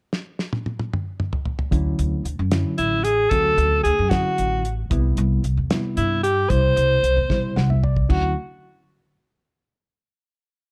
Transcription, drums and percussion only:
0.13 snare medium
0.39 snare medium
0.53 high tom medium
0.66 high tom medium
0.80 high tom medium
0.93 mid tom medium
1.20 mid tom medium
1.33 floor tom medium
1.45 floor tom medium
1.59 floor tom medium
1.72 kick loud
1.72 closed hi-hat medium
1.99 closed hi-hat medium
2.25 closed hi-hat medium
2.51 snare loud
2.51 closed hi-hat medium
2.78 closed hi-hat medium
3.05 closed hi-hat medium
3.31 kick loud
3.31 closed hi-hat medium
3.58 closed hi-hat soft
3.85 closed hi-hat medium
4.11 kick medium
4.11 snare medium
4.11 closed hi-hat medium
4.38 closed hi-hat medium
4.65 closed hi-hat medium
4.91 kick medium
4.91 closed hi-hat medium
5.17 closed hi-hat soft
5.44 closed hi-hat soft
5.71 snare loud
5.71 closed hi-hat medium
5.97 closed hi-hat soft
6.24 closed hi-hat medium
6.50 kick loud
6.50 closed hi-hat medium
6.77 closed hi-hat medium
7.04 closed hi-hat medium
7.30 kick medium
7.30 snare medium
7.57 snare medium
7.70 mid tom medium
7.84 floor tom medium
7.97 kick medium
8.10 kick medium
8.10 crash medium

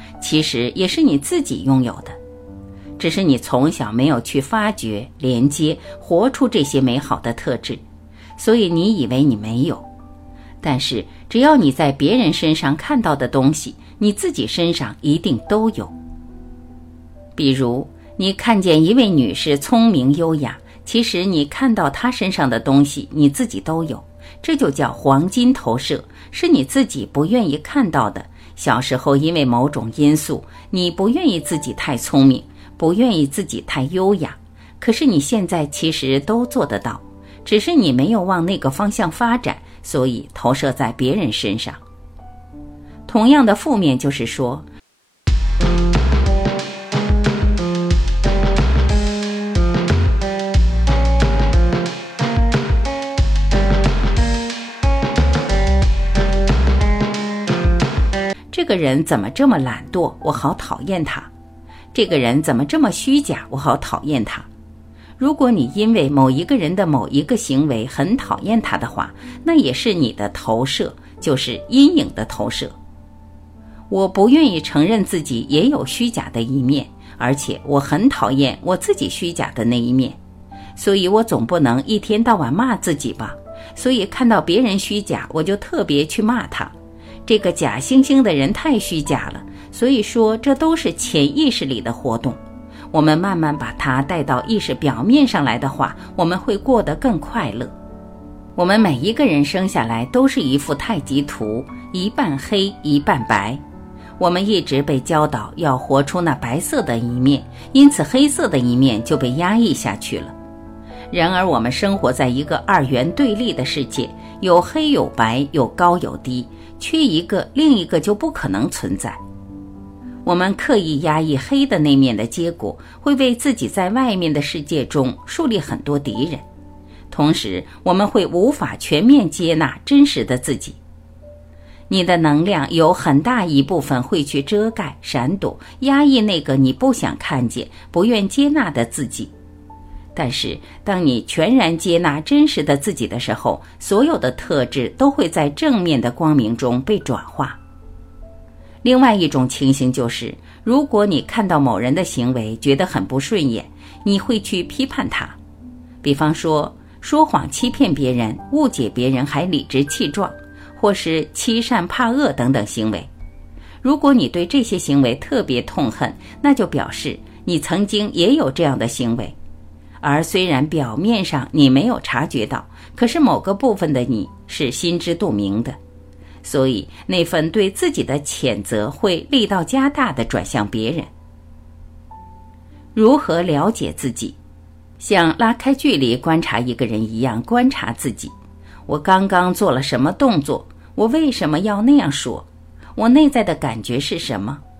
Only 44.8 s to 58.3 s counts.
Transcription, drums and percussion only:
45.27 kick loud
45.27 ride medium
45.61 snare soft
45.61 ride medium
45.78 ride soft
45.93 snare loud
45.93 ride medium
46.12 snare soft
46.26 kick medium
46.26 ride medium
46.45 snare medium
46.59 ride medium
46.92 snare soft
46.92 ride medium
47.09 kick medium
47.24 snare loud
47.24 ride medium
47.42 kick medium
47.57 ride medium
47.75 ride soft
47.91 kick medium
47.91 ride medium
48.08 ride soft
48.24 snare medium
48.24 ride medium
48.43 snare soft
48.56 snare loud
48.56 ride medium
48.76 snare soft
48.89 kick medium
48.89 open hi-hat medium
49.07 ride soft
49.23 ride medium
49.55 kick medium
49.55 ride medium
49.74 snare soft
49.88 snare loud
49.88 ride medium
50.06 kick medium
50.22 ride medium
50.39 ride soft
50.54 kick medium
50.54 ride medium
50.87 snare soft
50.87 ride medium
51.05 ride soft
51.20 snare loud
51.20 ride medium
51.39 snare soft
51.53 kick medium
51.53 ride medium
51.73 snare soft
51.86 ride medium
52.19 snare soft
52.19 ride medium
52.36 kick medium
52.52 snare loud
52.52 ride medium
52.70 kick medium
52.85 ride medium
53.02 ride soft
53.18 kick medium
53.18 ride medium
53.36 ride soft
53.51 snare medium
53.51 ride medium
53.70 snare soft
53.84 snare loud
53.84 ride medium
54.03 snare soft
54.17 kick medium
54.17 open hi-hat medium
54.34 ride soft
54.50 ride medium
54.83 kick medium
54.83 ride medium
55.02 snare soft
55.16 snare medium
55.16 ride medium
55.33 snare medium
55.33 ride medium
55.49 ride medium
55.67 ride soft
55.82 kick loud
55.82 ride medium
56.15 snare soft
56.15 ride medium
56.33 ride soft
56.47 snare loud
56.47 ride medium
56.67 snare soft
56.81 kick medium
56.81 ride medium
57.01 snare medium
57.14 ride medium
57.48 snare soft
57.48 ride medium
57.64 kick medium
57.80 snare loud
57.80 ride medium
57.97 kick medium
58.13 ride medium
58.30 ride soft

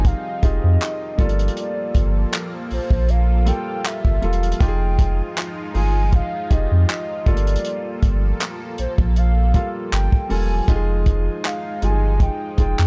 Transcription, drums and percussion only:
0.05 kick loud
0.05 closed hi-hat medium
0.43 kick loud
0.43 closed hi-hat medium
0.81 clap loud
0.81 closed hi-hat medium
1.19 kick loud
1.19 closed hi-hat soft
1.19 open hi-hat medium
1.29 closed hi-hat medium
1.39 closed hi-hat medium
1.48 closed hi-hat medium
1.57 closed hi-hat medium
1.95 kick medium
1.95 closed hi-hat medium
2.33 clap loud
2.33 closed hi-hat medium
2.71 open hi-hat soft
2.91 kick loud
3.09 closed hi-hat medium
3.47 closed hi-hat medium
3.85 clap loud
3.85 closed hi-hat medium
4.05 kick medium
4.22 closed hi-hat soft
4.22 open hi-hat medium
4.33 closed hi-hat soft
4.43 closed hi-hat medium
4.52 closed hi-hat medium
4.61 kick loud
4.61 closed hi-hat medium
4.99 kick medium
4.99 closed hi-hat medium
5.37 clap loud
5.37 closed hi-hat medium
5.75 open hi-hat soft
6.13 kick loud
6.13 closed hi-hat medium
6.51 kick loud
6.51 closed hi-hat medium
6.89 clap loud
6.89 closed hi-hat medium
7.26 kick loud
7.26 closed hi-hat soft
7.26 open hi-hat medium
7.37 closed hi-hat medium
7.47 closed hi-hat medium
7.56 closed hi-hat medium
7.65 closed hi-hat medium
8.02 kick medium
8.02 closed hi-hat medium
8.40 clap loud
8.40 closed hi-hat medium
8.78 closed hi-hat medium
8.98 kick loud
9.16 closed hi-hat medium
9.54 kick loud
9.54 closed hi-hat medium
9.92 clap loud
9.92 closed hi-hat medium
10.12 kick medium
10.30 open hi-hat medium
10.68 kick loud
10.68 closed hi-hat medium
11.06 kick medium
11.06 closed hi-hat medium
11.44 clap loud
11.44 closed hi-hat medium
11.82 closed hi-hat medium
12.20 kick loud
12.20 closed hi-hat medium
12.58 kick loud
12.58 closed hi-hat medium
12.79 clap medium

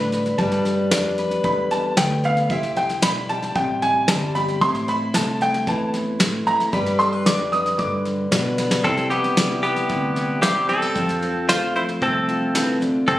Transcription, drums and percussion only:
0.12 snare soft
0.26 snare soft
0.38 kick loud
0.38 snare soft
0.52 snare soft
0.65 snare soft
0.91 snare loud
0.91 hi-hat pedal medium
1.18 snare soft
1.31 snare soft
1.44 kick loud
1.44 snare soft
1.71 snare soft
1.97 snare loud
1.97 hi-hat pedal medium
2.24 snare soft
2.37 snare soft
2.50 kick loud
2.50 snare soft
2.63 snare soft
2.76 snare soft
2.89 snare soft
3.02 snare loud
3.02 hi-hat pedal medium
3.29 snare soft
3.42 snare soft
3.55 kick loud
3.55 snare soft
3.82 snare soft
4.08 snare loud
4.08 hi-hat pedal medium
4.35 snare soft
4.48 snare soft
4.61 kick loud
4.61 snare soft
4.75 snare soft
4.88 snare soft
5.14 snare loud
5.14 hi-hat pedal medium
5.41 snare soft
5.54 snare soft
5.67 kick loud
5.67 snare soft
5.94 snare soft
6.20 snare loud
6.20 hi-hat pedal medium
6.47 snare soft
6.60 snare soft
6.73 kick loud
6.73 snare soft
6.86 snare soft
7.00 snare soft
7.26 snare loud
7.26 hi-hat pedal medium
7.53 snare soft
7.66 snare soft
7.79 kick loud
7.79 snare soft
8.05 snare soft
8.32 snare loud
8.32 hi-hat pedal medium
8.58 snare medium
8.71 snare medium
8.84 kick medium
8.84 snare soft
8.97 snare soft
9.11 snare soft
9.24 snare soft
9.37 snare loud
9.37 hi-hat pedal medium
9.63 snare soft
9.76 snare soft
9.89 kick loud
9.89 snare soft
10.16 snare soft
10.43 snare loud
10.43 hi-hat pedal medium
10.69 snare soft
10.82 snare soft
10.95 kick loud
10.95 snare soft
11.09 snare soft
11.22 snare soft
11.49 snare loud
11.49 hi-hat pedal medium
11.76 snare soft
11.89 snare soft
12.02 kick loud
12.02 snare soft
12.29 snare soft
12.55 snare medium
12.55 hi-hat pedal medium
12.82 snare soft
13.08 kick loud
13.08 snare soft

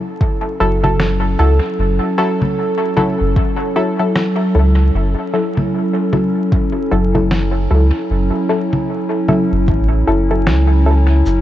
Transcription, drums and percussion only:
0.21 kick medium
0.84 low conga medium
1.00 snare medium
2.42 low conga medium
2.97 low conga medium
3.36 kick loud
4.15 snare medium
5.57 low conga medium
6.13 low conga medium
6.52 kick loud
7.15 low conga medium
7.31 snare medium
8.73 low conga medium
9.28 low conga medium
9.68 kick loud
10.47 snare medium
11.26 cabasa soft

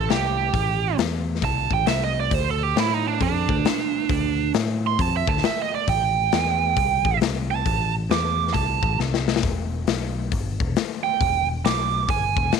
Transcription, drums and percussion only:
0.10 snare medium
0.10 open hi-hat soft
0.54 kick loud
0.54 open hi-hat soft
0.98 snare loud
0.98 open hi-hat medium
1.35 snare soft
1.42 kick loud
1.42 open hi-hat medium
1.71 kick loud
1.86 snare loud
1.86 open hi-hat medium
2.31 kick loud
2.31 open hi-hat medium
2.76 snare loud
2.76 open hi-hat medium
3.21 kick loud
3.21 open hi-hat medium
3.49 kick loud
3.65 snare loud
3.65 open hi-hat medium
4.09 kick loud
4.09 open hi-hat medium
4.54 snare loud
4.54 open hi-hat medium
4.99 kick loud
4.99 open hi-hat medium
5.27 kick loud
5.37 snare soft
5.43 snare loud
5.43 open hi-hat medium
5.88 kick loud
5.88 open hi-hat medium
6.32 snare loud
6.32 open hi-hat medium
6.77 kick loud
6.77 open hi-hat medium
7.05 kick loud
7.21 snare loud
7.21 open hi-hat medium
7.66 kick loud
7.66 open hi-hat medium
8.11 snare loud
8.11 open hi-hat medium
8.48 snare soft
8.54 kick medium
8.54 open hi-hat medium
8.83 kick loud
9.00 snare medium
9.14 snare medium
9.28 snare medium
9.36 snare medium
9.43 kick loud
9.43 open hi-hat medium
9.87 snare loud
9.87 open hi-hat medium
10.32 kick loud
10.32 open hi-hat medium
10.60 kick loud
10.76 snare loud
10.76 open hi-hat medium
11.21 kick loud
11.21 open hi-hat medium
11.65 snare loud
11.65 open hi-hat medium
12.09 kick loud
12.09 open hi-hat medium
12.37 kick loud
12.52 snare loud
12.52 open hi-hat soft

